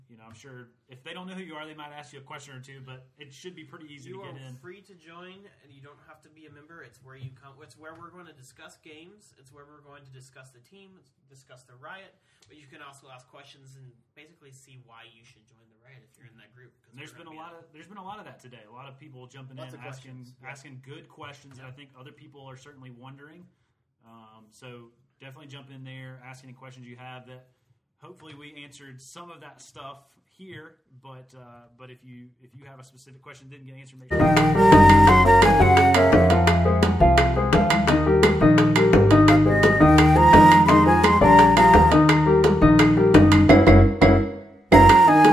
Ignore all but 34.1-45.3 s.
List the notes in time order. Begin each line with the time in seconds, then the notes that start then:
Already playing: A#2 D#5
34.19 A#1 D#3 D#4 D#5 G5, high bongo, high conga
34.37 high bongo, high conga, high timbale, claves
34.54 G3 G4 A#4 A#5, high bongo, high conga
34.72 F#1 D#3 D#4 D#5, high bongo, low bongo, high conga, high timbale, low timbale
34.89 high bongo, high conga, high timbale, claves
35.07 F#3 F#4 F#5 C6, high bongo, high timbale
35.25 F#3 A#3 A#4 C#5 A#5, high conga
35.42 E3 G#5, high bongo, high conga, high timbale, low timbale, claves
35.60 F#2 C#3 F#3 F#4 F#5, high bongo, high conga
35.77 high bongo, high conga, high timbale
35.94 C#3 A#3 A#4 C#5 E5, high conga, high timbale, claves
36.12 F2 A#3 A#4 C#5, high bongo, low bongo, high conga, low timbale
36.30 F3 F4 F5, high bongo, high conga, high timbale
36.47 high bongo, high conga, high timbale, claves
36.65 G#3 G#4 C5, high conga
36.83 high bongo, high conga, high timbale, low timbale
37.00 C2 F3 F4 F5, high bongo, high conga
37.18 high bongo, high conga, high timbale, claves
37.35 G#3 G#4 C5, high bongo, high conga
37.53 D#2 F3 F4 F5, high bongo, low bongo, high conga, high timbale, low timbale
37.70 high bongo, high conga, high timbale, claves
37.88 D#3 D#4 D#5, high bongo, high timbale
38.06 G3 G4 A#4, high conga
38.23 high bongo, high conga, high timbale, low timbale, claves
38.40 A#1 D#3 D#4 D#5, high bongo, high conga
38.58 high bongo, high conga, high timbale
38.76 G3 G4 A#4, high conga, high timbale, claves
38.93 G#1 G3 G4 A#4, high bongo, low bongo, high conga, low timbale
39.11 D#3 D#4 D#5, high bongo, high conga, high timbale
39.28 C3 F5, high bongo, high conga, high timbale, claves
39.45 C3 G#3 G#4 C5 D#5, high conga
39.63 high bongo, high conga, high timbale, low timbale
39.80 D#2 D#3 D#4 D#5 G5, high bongo, high conga
39.98 high bongo, high conga, high timbale, claves
40.15 F3 G#3 G#4 C5 A#5, high bongo, high conga
40.33 F2 D#3 D#4 D#5, high bongo, low bongo, high conga, high timbale, low timbale
40.51 high bongo, high conga, high timbale, claves
40.65 D#3 G3 G#3 B5, high bongo, high conga
40.69 D#4 D#5 C6, high timbale
40.85 F3 G#3 G#4 C5 G#5, high conga
41.03 G#3 C6, high bongo, high conga, high timbale, low timbale, claves
41.21 A#1 D3 G3 D4 D5 A#5, high bongo, high conga
41.39 high bongo, high conga, high timbale
41.56 F3 G3 F4 G#4 A#5, high conga, high timbale, claves
41.73 D#2 F3 F4 G#4, high bongo, low bongo, high conga, low timbale
41.91 D#3 D#4 D#5, high bongo, high conga, high timbale
42.09 high bongo, high conga, high timbale, claves
42.26 G3 G4 A#4, high conga
42.44 high bongo, high conga, high timbale, low timbale
42.61 A#1 D#3 D#4 D#5, high bongo, high conga
42.79 high bongo, high conga, high timbale, claves
42.97 G3 G4 A#4, high bongo, high conga
43.14 F#1 D#3 D#4 D#5, high bongo, low bongo, high conga, high timbale, low timbale
43.32 high bongo, high conga, high timbale, claves
43.49 F#1 C#4 E4 F#4, low bongo, high conga, high timbale, claves
43.67 F#1 C#4 E4 F#4, low bongo, high conga, high timbale, claves
44.01 F#1 C#4 E4 F#4, low bongo, high conga, high timbale, claves
44.72 F#1 F#3 C#4 E4 F#4 A#5, low bongo, high conga, high timbale, claves
44.89 high bongo, high conga, high timbale, claves
45.07 D#3 D#4 D#5 G#5 D#6, high conga
45.24 high bongo, high conga, high timbale